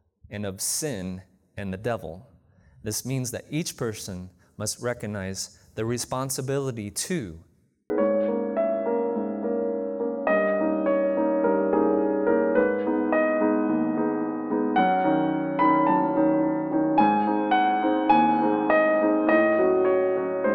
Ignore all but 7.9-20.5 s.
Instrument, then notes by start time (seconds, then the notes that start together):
grand piano
Already playing: D#2 B3 D#4 G#4 A#4 B4 C#5
7.98 G#2 C#5
8.28 A#3 C#4 A#4
8.57 E5
8.86 A#3 C#4 A#4
9.15 G#2
9.43 A#3 C#4 A#4
10.00 A#3 C#4 A#4
10.27 G2 D#5
10.59 A#3 C#4 D#4
10.86 C#5
11.17 A#3 C#4 D#4
11.44 G2 A#4
11.73 A#3 C#4 D#4 G#4
12.27 A#3 C#4 D#4 A#4
12.55 G#2 B4
12.86 G#3 B3 D#4
13.12 D#5
13.40 G#3 B3 D#4
13.69 D#2
13.96 G#3 B3 D#4
14.50 G#3 B3 D#4
14.76 F#2 F#5
15.04 D#3 C#4 D#4
15.59 D#3 C#4 D#4 B5
15.87 F#2 A5
16.16 D#3 C#4 D#4
16.71 D#3 C#4 D#4
16.98 G#2 G#5
17.27 G#3 C4 D#4
17.51 F#5
17.82 G#3 C4 D#4
18.09 D#2 G#5
18.42 G#3 C4 D#4
18.70 D#5
19.01 G#3 C4 D#4
19.27 A2 D#5
19.58 F#3 C#4 F#4
19.85 C#5
20.17 F#3 C#4 F#4
20.44 G#2 C5